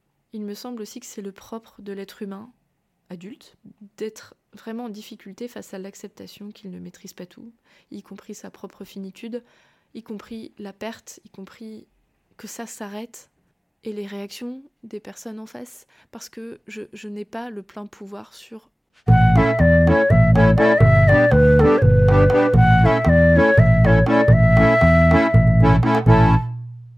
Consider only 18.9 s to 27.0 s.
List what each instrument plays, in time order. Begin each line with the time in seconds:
19.08 fingered electric bass A1, ney F#5, darbuka dum
19.22 darbuka tek
19.36 accordion A3 C#4 E4 A4, ney E5, darbuka tek
19.47 darbuka tek
19.59 fingered electric bass E2, ney D5, darbuka tek
19.74 darbuka tek
19.81 ney D5
19.87 accordion A3 C#4 E4 A4, ney C#5, darbuka tek
20.10 fingered electric bass A1, ney E5, darbuka dum
20.35 accordion A3 C#4 E4 A4, ney C#5, darbuka tek
20.56 accordion A3 C#4 E4 A4, ney D5, darbuka tek
20.78 fingered electric bass G1, ney E5, darbuka dum
20.96 darbuka tek
21.08 accordion G3 B3, ney D5, darbuka tek
21.12 accordion D4 G4
21.20 darbuka tek
21.31 fingered electric bass D2, ney B4, darbuka tek
21.46 darbuka tek
21.59 accordion G3 B3 D4, ney A4, darbuka tek
21.64 accordion G4
21.78 ney C#5
21.82 fingered electric bass G1, ney B4, darbuka dum
22.08 accordion G3 B3 D4 G4, darbuka tek
22.30 accordion G3 B3 D4 G4, darbuka tek
22.43 darbuka tek
22.54 fingered electric bass A1, ney F#5, darbuka dum
22.68 darbuka tek
22.83 accordion A3 C#4 E4 A4, ney E5
22.94 darbuka tek
23.05 fingered electric bass E2, darbuka tek
23.09 ney D5
23.20 darbuka tek
23.36 accordion A3 C#4 E4 A4, ney C#5
23.57 fingered electric bass A1, ney E5, darbuka dum
23.84 accordion A3 C#4 E4 A4, ney C#5, darbuka tek
24.06 accordion A3 C#4 E4 A4, ney D5, darbuka tek
24.18 darbuka tek
24.28 fingered electric bass A1, darbuka dum
24.33 ney E5
24.43 darbuka tek
24.57 accordion A3 C#4 E4 A4, darbuka tek
24.81 fingered electric bass E2, darbuka tek
24.96 darbuka tek
25.11 accordion A3 C#4 E4 A4, darbuka tek
25.23 darbuka tek
25.34 fingered electric bass A1, darbuka dum
25.47 darbuka dum
25.60 accordion A3 C#4 E4 A4, darbuka dum
25.72 darbuka dum
25.83 accordion A3 C#4 E4 A4, darbuka tek
25.95 darbuka tek
26.06 fingered electric bass A1, accordion A3 C#4 E4 A4, ney A5, darbuka dum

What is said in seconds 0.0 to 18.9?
Il me semble aussi que c'est le propre de l'être humain, adulte, d'être vraiment en difficulté face à l'acceptation qu'il ne maîtrise pas tout, y compris sa propre finitude, y compris la perte, y compris que ça s'arrête, et les réactions des personnes en face, parce que je, je n'ai pas le plein pouvoir sur